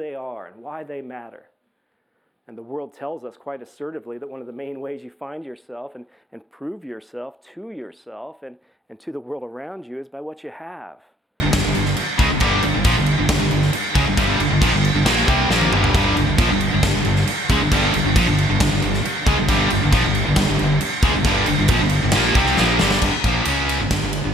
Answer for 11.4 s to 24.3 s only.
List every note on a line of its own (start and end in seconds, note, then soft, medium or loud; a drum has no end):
11.42 11.53 G1 medium
11.42 11.52 G2 medium
11.42 11.53 D3 medium
11.53 11.64 G1 medium
11.53 11.63 G2 medium
11.53 11.63 D3 medium
11.53 kick loud
11.53 snare loud
11.53 crash medium
11.64 11.76 G1 medium
11.64 11.74 G2 medium
11.64 11.74 D3 medium
11.75 11.97 G1 medium
11.75 11.93 G2 medium
11.75 11.93 D3 medium
11.75 crash medium
11.85 snare soft
11.97 muted distorted electric guitar stroke medium
11.97 muted overdriven electric guitar stroke medium
11.97 muted fingered electric bass stroke soft
11.97 crash medium
12.18 12.30 C#2 loud
12.18 12.29 C#3 loud
12.18 12.30 G#3 loud
12.18 kick loud
12.18 crash medium
12.30 12.41 G1 medium
12.30 12.38 G2 medium
12.30 12.39 D3 medium
12.40 12.62 G1 loud
12.40 12.62 G2 medium
12.40 12.62 D3 medium
12.40 12.63 G3 loud
12.40 kick loud
12.40 crash medium
12.63 12.75 G1 medium
12.63 12.73 G2 medium
12.63 12.73 D3 medium
12.63 crash medium
12.74 12.84 G1 medium
12.74 12.86 G2 medium
12.74 12.84 D3 medium
12.84 12.96 A#1 loud
12.84 12.96 A#2 loud
12.84 12.96 F3 loud
12.84 kick loud
12.84 crash medium
12.97 13.18 G1 medium
12.97 13.15 G2 medium
12.97 13.15 D3 medium
13.06 crash medium
13.17 13.29 G1 medium
13.17 13.28 G2 medium
13.17 13.29 D3 medium
13.29 13.40 G1 medium
13.29 13.39 G2 medium
13.29 13.39 D3 medium
13.29 kick loud
13.29 snare loud
13.29 crash medium
13.40 13.52 G1 medium
13.40 13.50 G2 medium
13.40 13.50 D3 medium
13.51 13.73 G1 medium
13.51 13.69 G2 medium
13.51 13.69 D3 medium
13.51 crash medium
13.62 snare soft
13.73 muted overdriven electric guitar stroke medium
13.73 muted distorted electric guitar stroke medium
13.73 muted fingered electric bass stroke soft
13.73 crash medium
13.95 14.06 C#2 loud
13.95 14.06 C#3 loud
13.95 14.06 G#3 loud
13.95 kick loud
13.95 crash medium
14.07 14.17 G1 medium
14.07 14.16 G2 medium
14.07 14.17 D3 medium
14.17 14.39 G1 loud
14.17 14.38 G2 medium
14.17 14.39 D3 loud
14.17 14.40 G3 loud
14.17 kick loud
14.17 crash medium
14.39 14.50 G1 medium
14.39 14.50 G2 medium
14.39 14.50 D3 medium
14.39 crash medium
14.51 14.62 G1 medium
14.51 14.62 G2 medium
14.51 14.62 D3 medium
14.62 14.72 A#1 loud
14.62 14.73 A#2 medium
14.62 14.73 F3 loud
14.62 kick loud
14.62 crash medium
14.72 14.93 G1 medium
14.72 14.91 G2 medium
14.72 14.91 D3 medium
14.85 crash medium
14.94 15.05 G1 medium
14.94 15.07 G2 medium
14.94 15.05 D3 medium
15.05 15.27 A#1 loud
15.05 15.27 A#2 medium
15.05 15.28 F3 medium
15.05 15.28 A#3 loud
15.05 snare loud
15.05 crash medium
15.28 15.49 C2 loud
15.28 15.50 C3 medium
15.28 15.50 G3 loud
15.28 15.51 C4 loud
15.28 kick loud
15.28 crash medium
15.50 15.71 A#1 medium
15.50 15.72 A#2 medium
15.50 15.72 F3 loud
15.50 15.73 A#3 medium
15.50 snare medium
15.61 high tom medium
15.73 15.93 G1 loud
15.73 15.95 G2 medium
15.73 15.95 D3 medium
15.73 15.96 G3 medium
15.73 mid tom medium
15.84 floor tom medium
15.93 16.15 G1 loud
15.93 16.17 G2 medium
15.93 16.14 D3 loud
15.93 16.16 G3 loud
15.93 kick loud
15.93 crash medium
15.97 16.17 D3 loud
15.97 16.18 G3 loud
16.17 16.28 G1 medium
16.17 16.29 G2 medium
16.17 16.29 D3 medium
16.17 crash medium
16.28 16.38 G1 medium
16.28 16.40 G2 medium
16.28 16.40 D3 medium
16.38 16.49 A#1 loud
16.38 16.50 A#2 medium
16.38 16.49 F3 loud
16.38 kick loud
16.38 crash medium
16.42 16.51 F3 loud
16.50 16.71 G1 medium
16.50 16.69 G2 medium
16.50 16.69 D3 medium
16.61 crash medium
16.74 16.82 G1 medium
16.74 16.83 G2 medium
16.74 16.84 D3 medium
16.83 16.93 G1 medium
16.83 16.95 G2 medium
16.83 16.95 D3 medium
16.83 kick loud
16.83 snare loud
16.83 crash medium
16.95 17.05 G1 medium
16.95 17.06 G2 medium
16.95 17.06 D3 medium
17.05 17.26 G1 medium
17.05 17.24 G2 medium
17.05 17.24 D3 medium
17.05 crash medium
17.16 snare soft
17.27 muted distorted electric guitar stroke medium
17.27 muted fingered electric bass stroke soft
17.27 muted overdriven electric guitar stroke medium
17.27 crash medium
17.50 17.60 C#2 loud
17.50 17.61 C#3 medium
17.50 17.61 G#3 loud
17.50 kick loud
17.50 crash medium
17.61 17.71 G1 medium
17.61 17.71 G2 medium
17.61 17.72 D3 medium
17.72 17.92 G1 loud
17.72 17.93 G2 loud
17.72 17.94 D3 loud
17.72 17.94 G3 loud
17.72 kick loud
17.72 crash medium
17.94 18.04 G1 medium
17.94 18.05 G2 medium
17.94 18.05 D3 medium
17.94 crash medium
18.04 18.15 G1 medium
18.04 18.17 G2 medium
18.04 18.15 D3 medium
18.16 18.26 A#1 medium
18.16 18.26 A#2 loud
18.16 18.27 F3 loud
18.16 kick loud
18.16 crash medium
18.27 18.48 G1 medium
18.27 18.45 G2 medium
18.27 18.45 D3 medium
18.38 crash medium
18.50 18.60 G1 medium
18.50 18.61 G2 medium
18.50 18.61 D3 medium
18.60 18.71 G1 medium
18.60 18.72 G2 medium
18.60 18.72 D3 medium
18.60 kick loud
18.60 snare loud
18.60 crash medium
18.73 18.82 G1 medium
18.73 18.83 G2 medium
18.73 18.83 D3 medium
18.82 19.04 G1 medium
18.82 19.01 G2 medium
18.82 19.01 D3 medium
18.82 crash medium
18.94 snare soft
19.05 muted fingered electric bass stroke soft
19.05 muted distorted electric guitar stroke medium
19.05 muted overdriven electric guitar stroke medium
19.05 crash medium
19.27 19.37 C#2 loud
19.27 19.37 C#3 loud
19.27 19.38 G#3 loud
19.27 kick loud
19.27 crash medium
19.38 19.48 G1 medium
19.38 19.47 G2 medium
19.38 19.48 D3 medium
19.48 19.69 G1 loud
19.48 19.70 G2 loud
19.48 19.70 D3 loud
19.48 19.71 G3 loud
19.48 kick loud
19.48 crash medium
19.70 19.81 G1 medium
19.70 19.82 G2 medium
19.70 19.82 D3 medium
19.70 crash medium
19.83 19.92 G1 medium
19.83 19.93 G2 medium
19.83 19.93 D3 medium
19.92 20.03 A#1 loud
19.92 20.03 A#2 medium
19.92 20.04 F3 loud
19.92 kick loud
19.92 crash medium
20.04 20.25 G1 medium
20.04 20.22 G2 medium
20.04 20.22 D3 medium
20.15 crash medium
20.26 20.36 G1 medium
20.26 20.36 G2 medium
20.26 20.37 D3 medium
20.36 20.47 G1 medium
20.36 20.48 G2 medium
20.36 20.49 D3 medium
20.36 kick loud
20.36 snare loud
20.36 crash medium
20.49 20.59 G1 medium
20.49 20.59 G2 medium
20.49 20.60 D3 medium
20.59 20.81 G1 medium
20.59 20.77 G2 medium
20.59 20.78 D3 medium
20.59 crash medium
20.81 muted distorted electric guitar stroke medium
20.81 muted overdriven electric guitar stroke medium
20.81 muted fingered electric bass stroke soft
20.81 crash medium
21.02 21.13 C#2 loud
21.02 21.14 C#3 medium
21.02 21.15 G#3 loud
21.02 kick loud
21.02 crash medium
21.15 21.24 G1 medium
21.15 21.26 G2 medium
21.15 21.26 D3 medium
21.24 21.46 G1 loud
21.24 21.48 G2 medium
21.24 21.48 D3 loud
21.24 21.48 G3 medium
21.24 kick loud
21.24 crash medium
21.46 21.58 G1 medium
21.46 21.60 G2 medium
21.46 21.60 D3 medium
21.46 crash medium
21.59 21.68 G1 medium
21.59 21.71 G2 medium
21.59 21.71 D3 medium
21.68 21.80 A#1 medium
21.68 kick loud
21.68 crash medium
21.72 21.81 A#2 medium
21.72 21.82 F3 loud
21.81 22.02 G1 medium
21.81 21.99 G2 medium
21.81 21.99 D3 medium
21.89 crash medium
22.04 22.14 G1 medium
22.04 22.15 G2 medium
22.04 22.15 D3 medium
22.12 22.35 A#1 medium
22.12 22.36 A#2 loud
22.12 22.36 F3 loud
22.12 snare loud
22.12 crash medium
22.16 22.37 A#3 loud
22.35 22.56 C2 loud
22.35 22.58 C3 medium
22.35 22.58 G3 loud
22.35 22.59 C4 loud
22.35 kick loud
22.35 crash medium
22.46 snare soft
22.57 22.79 A#1 loud
22.57 22.80 A#2 medium
22.57 22.80 F3 loud
22.57 22.81 A#3 medium
22.57 snare medium
22.79 23.01 G1 medium
22.79 23.02 G2 medium
22.79 23.03 D3 medium
22.79 23.03 G3 loud
22.79 snare medium
22.90 snare medium
23.02 23.13 G1 medium
23.02 23.13 G2 medium
23.02 23.14 D3 medium
23.02 kick loud
23.02 crash loud
23.14 muted distorted electric guitar stroke medium
23.14 muted overdriven electric guitar stroke soft
23.24 23.45 A#1 medium
23.24 23.47 A#2 medium
23.24 23.47 F3 loud
23.24 23.47 A#3 loud
23.24 kick loud
23.24 ride medium
23.45 23.78 C#2 medium
23.45 23.79 C#3 medium
23.45 23.80 G#3 medium
23.45 23.80 C#4 loud
23.45 ride medium
23.69 ride medium
23.80 23.90 G1 medium
23.80 23.90 G2 medium
23.80 23.91 D3 medium
23.91 24.01 G1 medium
23.91 24.02 G2 medium
23.91 24.02 D3 medium
23.91 kick loud
23.91 snare loud
23.91 ride medium
24.03 24.23 G1 medium
24.03 24.20 G2 medium
24.03 24.21 D3 medium
24.13 ride medium
24.24 24.33 G1 medium
24.24 24.33 G2 medium
24.24 24.33 D3 medium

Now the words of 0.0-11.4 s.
they are and why they matter. And the world tells us quite assertively that one of the main ways you find yourself and, and prove yourself to yourself and, and to the world around you is by what you have